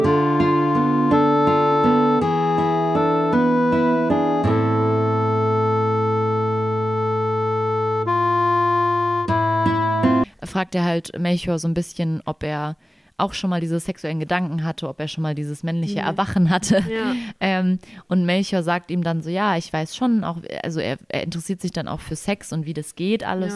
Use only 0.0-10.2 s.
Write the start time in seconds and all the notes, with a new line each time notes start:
0.04 D3 F4
0.40 F4
0.75 B3
1.11 D4 A4
1.47 F4
1.84 B3
2.21 E3 G#4
2.58 E4
2.95 D4 A4
3.32 B3 B4
3.72 E4
4.10 D4 G#4
4.44 A2 C4 E4
4.49 A4
8.06 F4
9.28 A2 E4
9.66 E4
10.03 C4 F4